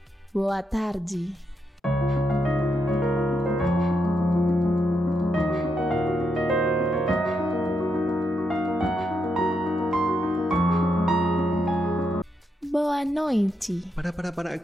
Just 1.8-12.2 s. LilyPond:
\new Staff \with { instrumentName = "Grand piano" } { \time 3/4 \key des \major \tempo 4 = 104 << { des''8. f''16 ees''8. des''16 bes'8. c''16 | des''2~ des''8 r8 | ees''8. ges''16 f''8. ees''16 c''8. des''16 | ees''2~ ees''8 f''8 |
ges''4 bes''4 c'''4 | des'''4 bes''4 aes''8 r8 | } \\ { des,16 f'16 des'16 aes16 aes,16 f'16 des'16 aes8 f'16 des'16 aes16 | f,16 f'16 des'16 aes16 f16 f'16 des'16 aes8 f'16 des'16 aes16 | ees,16 ges'16 des'16 bes16 bes,16 ges'16 des'16 bes8 ges'16 des'16 bes16 | ges,16 ges'16 ees'16 bes16 ges16 ges'16 ees'16 bes8 ges'16 ees'16 bes16 |
ges,16 ges'16 ees'16 bes16 ges8 ees'16 bes8 ges'16 ees'16 bes16 | f,16 aes'16 des'16 aes16 f16 aes'16 des'16 aes8 aes'16 des'16 aes16 | } >> }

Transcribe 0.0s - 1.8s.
boa tarde,